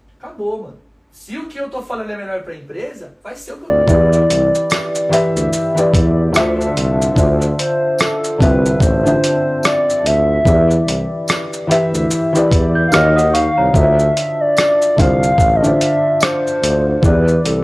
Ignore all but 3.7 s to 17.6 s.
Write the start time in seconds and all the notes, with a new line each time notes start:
Already playing: D2 D3 C4 E4 F4 C5 D5
3.86 E2 E3 E4 G4 B4, kick, shaker
3.90 D5
4.13 shaker
4.29 C2, closed hi-hat, shaker
4.55 shaker
4.70 cross-stick, tambourine, shaker
4.95 shaker
5.09 E3 E4 G4 B4, closed hi-hat, shaker
5.14 E5
5.36 D2, shaker
5.53 shaker
5.75 E3 E4 G4 B4, shaker
5.79 D5
5.94 E2, kick, closed hi-hat, shaker
6.33 D2 D3 D4 F4 C5, cross-stick, tambourine, shaker
6.37 E5
6.61 shaker
6.76 C2, closed hi-hat, shaker
7.02 shaker
7.15 D2 D3 D4 F4 C5, kick, shaker
7.19 E5
7.42 shaker
7.59 C5, closed hi-hat, shaker
7.99 A4, cross-stick, tambourine, shaker
8.24 shaker
8.38 C2 D3 C4 D4 F4 B4, kick, closed hi-hat, shaker
8.42 E5
8.66 shaker
8.80 A1 C5, kick, shaker
9.03 D3 D4 F4 C5, shaker
9.08 E5
9.24 closed hi-hat, shaker
9.63 D5, cross-stick, tambourine, shaker
9.90 shaker
10.04 D2 E5, closed hi-hat, shaker
10.44 E2 E3 E4 G4 B4, kick, shaker
10.48 D5
10.71 shaker
10.87 C2, closed hi-hat, shaker
11.28 cross-stick, tambourine, shaker
11.53 shaker
11.67 E3 E4 G4 B4, closed hi-hat, shaker
11.72 E5
11.93 D2, shaker
12.11 shaker
12.33 E3 E4 G4 B4, shaker
12.37 D5
12.51 E2, kick, closed hi-hat, shaker
12.75 G6
12.87 D#3 F5
12.92 D#2 D#4 F#4 C#5 D#5 F5 F6, cross-stick, tambourine, shaker
13.16 F#5 D#6, shaker
13.34 F5 C#6, closed hi-hat, shaker
13.58 C2 C#5 A#5
13.73 D2 D3 D4 F4 C5 E5, kick, shaker
13.77 D#5
13.84 E5
13.99 shaker
14.17 closed hi-hat, shaker
14.40 D5
14.57 cross-stick, tambourine, shaker
14.82 shaker
14.96 C2 D3 D4 F4 C5 F5, kick, closed hi-hat, shaker
15.00 F5
15.23 shaker
15.38 A1, kick, shaker
15.56 D#5
15.61 D3 D4 F4 C5 E5, shaker
15.66 D5
15.81 closed hi-hat, shaker
16.21 C5, cross-stick, tambourine, shaker
16.47 shaker
16.62 D2, closed hi-hat, shaker
17.02 E2 E3 E4 G4 B4, kick, shaker
17.06 D5
17.28 shaker
17.44 C2 A4, closed hi-hat, shaker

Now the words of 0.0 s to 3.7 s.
Acabou, mano. Se o que eu tô falando é melhor pra empresa, vai ser o que eu